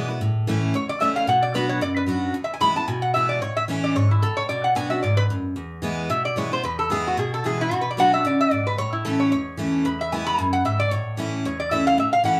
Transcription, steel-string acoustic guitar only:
Already playing: B2
0.08 B3 E4
0.21 A2
0.47 E3 A3 C#4 E4
0.74 E2
1.00 E3 A3 C#4 E4
1.27 B2
1.54 F#3 B3 D4 F#4
1.81 F#2
2.06 F#3 B3 D4 F#4
2.34 E2
2.61 E3 G#3 B3 E4
2.76 B3 E4
2.88 B2
3.15 E3 G#3 B3 E4
3.42 A2
3.68 E3 A3 C#4 E4
3.96 G#2
4.23 A2
4.49 B2
4.75 F#3 B3 D4 F#4
4.90 D4 F#4
5.04 G#2
5.30 F#2
5.56 E2
5.82 E3 G#3 B3 E4
6.10 B2
6.36 E3 G#3 B3 E4
6.52 B3 E4
6.64 E2
6.90 E3 G#3 B3 E4
7.17 B2
7.44 E3 G#3 B3 E4
7.71 B2
7.97 F#3 B3 D4 F#4
8.13 D4 F#4
8.25 C#3
8.51 G#2
8.78 A2
9.05 E3 A3 C#4 E4
9.32 E2
9.57 E3 A3 C#4 E4
9.85 E2
10.12 E3 G#3 B3 E4
10.38 F#2
10.65 G#2
10.91 A2
11.17 E3 A3 C#4 E4
11.45 E2
11.71 E3 A3 C#4 E4
11.98 A2
12.24 E3 A3 C#4 E4

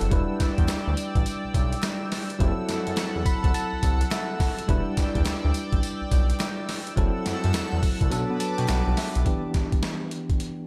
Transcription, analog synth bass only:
0.01 F#1
0.12 E1
0.40 E2
0.58 E2
0.69 D2
0.87 D2
1.16 A1
1.44 B1
1.55 B1
2.40 F#1
2.69 F#2
2.87 F#2
2.98 E2
3.16 E2
3.44 C2
3.73 C2
3.83 C2
4.69 E1
4.98 E2
5.16 E2
5.27 D2
5.45 D2
5.73 A1
6.02 B1
6.12 B1
6.98 F#1
7.26 F#2
7.44 F#2
7.55 E2
7.73 E2
8.01 C2
8.12 B1
8.30 B2
8.59 B2
8.69 B1
8.87 B1
9.16 B1

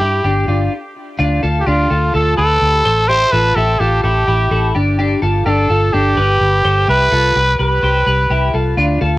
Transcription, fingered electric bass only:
0.00 G2
0.24 G1
0.48 G1
1.19 D2
1.43 D2
1.67 D2
1.91 D2
2.14 D2
2.38 D2
2.62 D2
2.85 A1
3.33 A1
3.56 A1
3.80 A1
4.04 A1
4.28 A1
4.51 A1
4.75 G1
5.22 G1
5.46 G1
5.70 G1
5.94 G1
6.17 G1
6.41 G1
6.65 G1
6.88 C2
7.12 C2
7.36 C2
7.60 C2
7.83 C2
8.07 C2
8.30 C2
8.54 C2
8.77 D2
9.02 D2

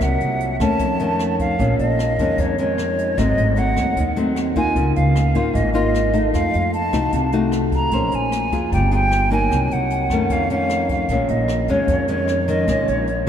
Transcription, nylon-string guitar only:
Already playing: F#3 A#3 D#4
0.01 C3
0.60 D#3 A3 C#4
0.79 F2
1.00 D#3 A3 C#4
1.59 A#2 D#3 G#3 C#4
2.19 D#3 G#3 C#4
2.40 F2
2.59 D#3 G#3 C#4
3.17 G#2 F#3 A3 C4
3.56 F#3 A3 C4
3.97 D#3
4.16 F#3 A3 C4
4.56 A#3 D#4 F4
4.76 C#3
5.35 A#3 D#4 F4
5.53 G#2
5.74 A#3 D#4 F4
6.13 A3 D#4
6.34 F3
6.93 A3 D#4 F#4
7.13 C3
7.33 A3 D#4 F#4
7.93 A#3 C#4 G#4 C5
8.53 B3 F4 G#4
8.72 G3
8.91 B3 F4 G#4
9.31 F#3 A#3 D#4
9.50 C3
10.11 D#3 A3 C#4
10.31 F2
10.50 D#3 A3 C#4
11.10 A#2 D#3 G#3 C#4
11.69 D#3 G#3 C#4
11.89 F2
12.08 D#3 G#3 C#4
12.48 D#3 G#3 C#4
12.68 A#2 D#3 G#3 C#4

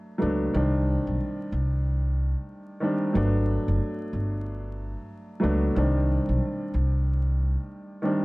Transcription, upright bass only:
0.22 C#2
0.55 C2
1.07 B1
1.52 C2
3.15 G1
3.68 F#1
4.13 G1
5.44 C#2
5.76 C2
6.29 B1
6.74 C2

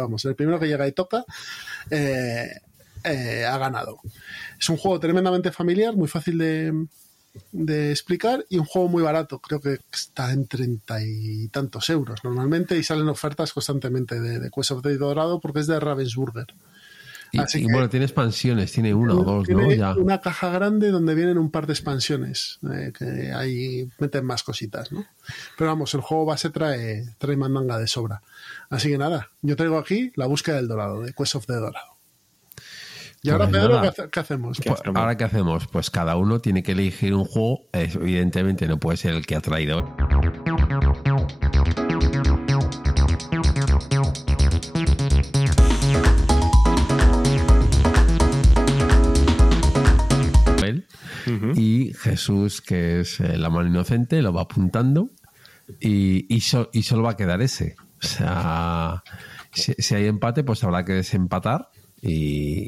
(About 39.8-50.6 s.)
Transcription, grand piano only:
Already playing: B3 C#4 E4 G#4
41.77 B3 C#4 E4 G#4
45.58 B3 C#4 E4 G#4
45.94 B3 C#4 E4 G#4
46.29 B3 C#4 E4 G#4
46.65 B3 C#4 E4 G#4
46.89 B3 C#4 E4 G#4
47.01 B3 C#4 E4 G#4
47.48 B3 C#4 E4 G#4
47.84 B3 C#4 E4 G#4
48.20 B3 C#4 E4 G#4
48.56 B3 C#4 E4 G#4
48.80 B3 C#4 E4 G#4
48.91 B3 C#4 E4 G#4
49.39 B3 C#4 E4 G#4
49.75 B3 C#4 E4 G#4
50.10 B3 C#4 E4 G#4
50.46 B3 C#4 E4 G#4

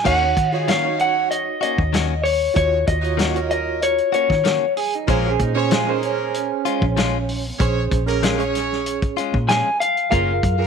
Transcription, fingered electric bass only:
0.05 D#2
0.37 D#3
1.78 D#2
2.56 D#2
2.87 D#2
4.30 D#3
5.08 A#1
5.39 A#2
6.81 A#1
7.60 A#1
7.91 A#1
9.34 A#2
10.11 F#1
10.43 F#2

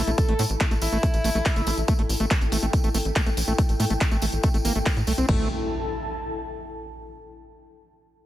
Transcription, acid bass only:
0.07 A3
0.29 A3
0.39 A3
0.61 A3
0.71 A3
0.92 A3
1.03 A3
1.24 A3
1.35 A3
1.56 A3
1.67 A3
1.88 A3
1.99 A3
2.20 A3
2.31 A3
2.52 A3
2.63 A3
2.84 A3
2.95 A3
3.16 A3
3.26 A3
3.48 A3
3.58 A3
3.80 A3
3.90 A3
4.12 A3
4.22 A3
4.44 A3
4.54 A3
4.65 A#3
4.76 A3
4.86 A#3
5.07 A3
5.18 C4
5.29 A3

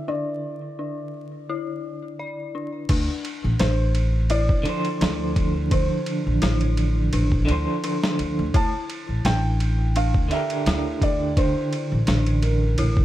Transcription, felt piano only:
0.08 D5
3.60 C5
4.30 D5
5.73 C5
8.56 A5
9.26 G5
9.97 F5
10.32 E5
11.03 D5
11.38 C5
12.42 A#4

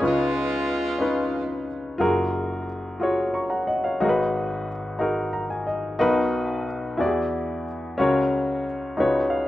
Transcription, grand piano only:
0.00 C#2 C#3 C#4 D#4 F4 B4
0.98 C#4 D#4 F4 B4
1.98 F#1 F#2 F4 F#4 G#4 A#4
3.00 F4 F#4 G#4 C#5
3.34 A#5 C#6
3.50 F#5 A#5
3.67 D#5 F#5
3.84 C#5 F5
4.00 G#1 G#2 D#4 F#4 G#4 A#4
4.09 B4
4.99 D#4 F#4 G#4 A#4
5.33 A#5
5.50 G#5
5.67 D#5
5.99 B1 B2 D#4 F#4 A#4 B4
6.97 E2 E3 E4 F#4 G4 D5
7.06 G#4
7.98 C#2 C#3 C#4 F#4 A#4 C#5
8.97 C#2 C#3 D#4 F#4 B4 C#5
9.30 F5

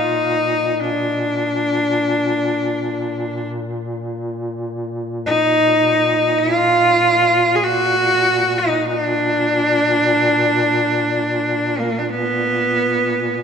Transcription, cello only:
Already playing: D#4
0.80 D4
5.26 D#4
6.38 E4
6.55 F4
7.56 G#4
7.63 F#4
8.58 D#4
8.85 D#4
8.98 D4
11.79 A#3
11.98 D4
12.09 B3
13.33 B3

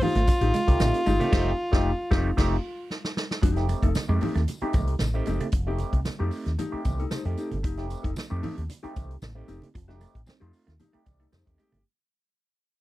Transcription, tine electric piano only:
0.67 A3 C4 D#4 G4
1.19 A3 C4 D#4 G4
1.32 A3 C4 D#4 G4
1.72 A3 C4 D#4 G4
2.11 A3 C4 D#4 G4
2.37 A3 C4 D#4 G4
3.56 A3 C4 D#4 G4
4.09 A3 C4 D#4 G4
4.61 A3 C4 D#4 G4
5.14 A3 C4 D#4 G4
5.67 A3 C4 D#4 G4
6.19 A3 C4 D#4 G4
6.72 A3 C4 D#4 G4
7.11 C5
7.25 A3 C4 D#4 G4 A4
7.78 A3 C4 D#4 G4
8.30 A3 C4 D#4 G4
8.83 A3 C4 D#4 G4
9.35 A3 C4 D#4 G4
9.88 A3 C4 D#4 G4
10.41 A3 C4 D#4 F4
10.94 A3 C4 D#4 G4
11.06 D5
11.32 C5
11.45 A3 C4 D#4 G4
11.59 G4

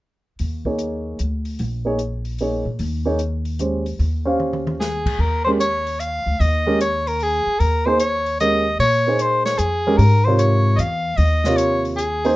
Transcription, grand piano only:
0.66 A#3 D#4 G#4 C#5
1.85 A#3 D#4 G#4 C#5
2.41 A#3 D#4 G#4 C#5
3.05 A#3 D#4 G#4 C#5
3.59 G#3 C#4 G4 C5
4.25 C#4 G4 C5 F5
5.47 G#3 C#4 G4 A#4
6.67 G#3 C#4 G4 A#4
7.86 A#3 D#4 G#4 C5
8.41 G#3 C#4 G4 A#4
9.07 A#3 D#4 G#4 C5
9.87 G#3 C#4 G4 A#4
10.27 C3 F4 A#4 C#5
11.45 C3 F4 A#4 C#5
12.25 A#3 D#4 G#4 C5

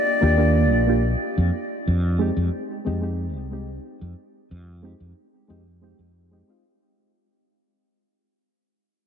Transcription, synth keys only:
0.21 A#3 D4 F4 G4
0.37 A#3 D4 F4 G4
0.87 A#3 D4 F4 G4
2.19 G#3 C4 D#4 G4
2.85 G#3 C4 D#4 G4
3.01 G#3 C4 D#4 G4
3.51 G#3 C4 D#4 G4
4.83 G#3 C4 D#4 G4
5.48 G#3 C4 D#4 G4
5.81 G#3 C4 D#4 G4
6.31 G#3 C4 D#4 G4
6.48 G#3 C4 D#4 F4

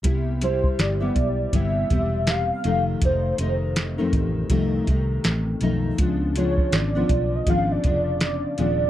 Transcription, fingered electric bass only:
0.04 C2
0.79 G1
1.15 B1
1.53 G1
1.91 E1
2.65 F1
3.02 F1
3.39 F1
4.13 A1
4.50 C2
4.88 C2
5.25 A1
5.62 B1
5.99 C#2
6.73 G#1
7.09 B1
7.46 G#1
7.85 F1
8.59 D#1

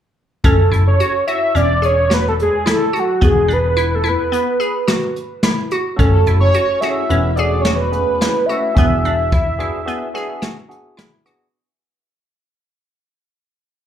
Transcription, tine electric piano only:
5.96 A3 C#4 F#4 A4
6.81 A3 C#4 F#4 G#4
7.09 A3 C#4 F#4 B4
7.37 A3 C#4 F#4 G#4
7.92 A3 C#4 F#4 G#4
8.48 A3 C#4 F#4 B4
8.74 B3 D4 F#4 G#4
9.58 B3 D4 F#4 G#4
9.85 B3 D4 F#4 G#4
10.14 B3 D4 F#4 G#4
10.69 B3 D4 F#4 G#4
11.25 B3 D4 F#4 G#4

